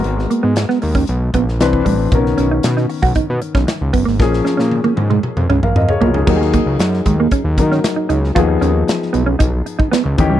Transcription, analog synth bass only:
X:1
M:4/4
L:1/16
Q:1/4=115
K:Gb
V:1 name="Analog synth bass" clef=bass
A,,,2 z A,,2 z E,,2 C,,2 B,,,2 =C,,2 =A,,,2 | =B,,,2 B,,,2 =B,,2 z B,,, B,, B,, z B,,, z ^C,, ^F,,, A,,, | B,,,2 z B,,2 z A,,2 z F,, D,, B,,, F,, z C,, D,, | E,,3 D,, G,,2 E,,2 z E,, E,2 z2 D,,2 |
E,,2 E,,2 z2 C,,2 C,,2 z3 D,, E,, D,, |]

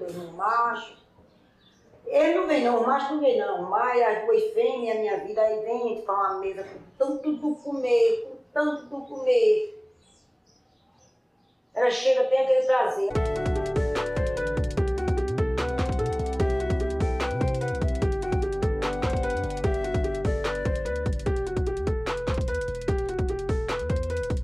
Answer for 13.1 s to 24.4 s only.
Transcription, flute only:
X:1
M:4/4
L:1/8
Q:1/4=148
K:Em
V:1 name="Flute"
e3 d4- d | z g z2 f4 | e3 g3 f e | z g z2 f4 |
e3 d4- d | z8 | z8 |]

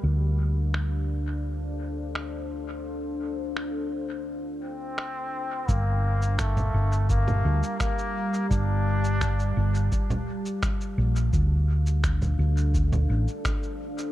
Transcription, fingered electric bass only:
X:1
M:4/4
L:1/8
Q:1/4=85
K:Gm
V:1 name="Fingered electric bass" clef=bass
D,,8- | D,,8 | G,,,3 G,,,2 D,, z2 | G,,,3 G,,, z3 B,,, |
D,,3 D,,2 A,,, z2 |]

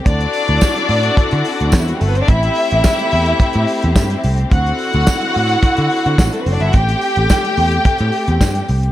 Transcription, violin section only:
X:1
M:4/4
L:1/16
Q:1/4=108
K:Ador
V:1 name="Violin section"
[Dd]12 z/2 E/2 F/2 [G,G]/2 [A,A]/2 [B,B]/2 [Cc]/2 [Dd]/2 | [Ee]12- [Ee]2 z2 | [Ff]12- [Ff]/2 z/2 [A,A]/2 [B,B]/2 [Cc]/2 [Dd]/2 [Ee]/2 [Ff]/2 | [Gg]12- [Gg]2 z2 |]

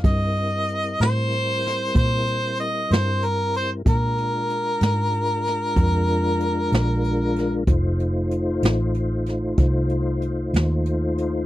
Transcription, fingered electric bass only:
X:1
M:12/8
L:1/8
Q:3/8=63
K:Fmix
V:1 name="Fingered electric bass" clef=bass
G,,3 A,,3 B,,3 G,,3 | B,,3 _A,,3 F,,3 B,,,3 | F,,,3 A,,,3 C,,3 E,,3 |]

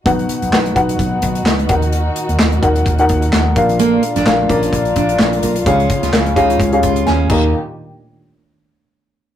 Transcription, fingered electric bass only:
X:1
M:4/4
L:1/16
Q:"Swing 16ths" 1/4=128
K:Ebm
V:1 name="Fingered electric bass" clef=bass
=B,,,2 z B,,, B,,,2 B,,,2 B,,,2 B,,,2 D,,2 E,,2- | E,,2 z E,, E,,2 E,,2 E,,2 E,,2 E,,2 B,,,2- | B,,,2 z B,,, B,,,2 B,,,2 B,,,2 B,,,2 B,,,2 C,,2 | D,,2 z D,, D,,2 D,,2 D,,2 D,,2 E,,2 E,,2 |
z16 |]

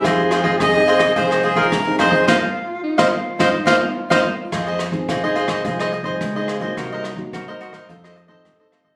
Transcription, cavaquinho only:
X:1
M:4/4
L:1/16
Q:1/4=107
K:Fm
V:1 name="Cavaquinho"
[FAce]2 [FAce] [FAce] z [Ace] [FAce] [Ace] [FAce] [Ace] [FAce] [FAce] z2 [FAce] [Ace] | [cef] z4 [cef] z2 [cef] z [cef] z2 [cef] z2 | [FAce] [Ace] z2 [FAce] [Ace] [FAce] [Ace] [FAce] [Ace] z [Ace]2 [Ace] [FAce] [Ace] | [_GBce] [Bce] z2 [GBce] [Bce] [GBce] [Bce] [F=Ace] [Ace] z [Ace]2 [Ace] [FAce] [Ace] |]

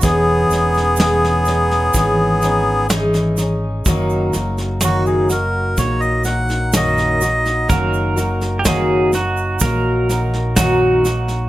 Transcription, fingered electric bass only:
X:1
M:4/4
L:1/8
Q:1/4=63
K:D#phr
V:1 name="Fingered electric bass" clef=bass
E,,, E,,,3 G,,,4 | F,,, F,,,3 A,,,4 | F,,,4 A,,,4 |]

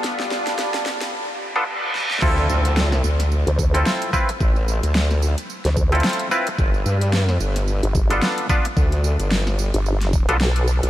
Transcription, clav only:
X:1
M:4/4
L:1/16
Q:"Swing 16ths" 1/4=110
K:Ddor
V:1 name="Clav"
z8 z3 [B,DFA] z4 | [CEFA]6 z4 z [CEFA]3 [CEFB] z | z8 z3 [CEFA]3 [CEFB] z | z8 z3 [B,DFA]3 [B,DFB] z |
z8 z3 [B,DFA] z4 |]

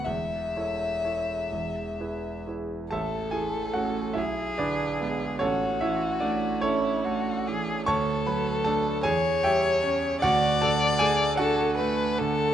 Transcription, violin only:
X:1
M:6/8
L:1/8
Q:3/8=49
K:A
V:1 name="Violin"
e4- e z | A3 G3 | F3 E F G | A3 c3 |
d3 A B A |]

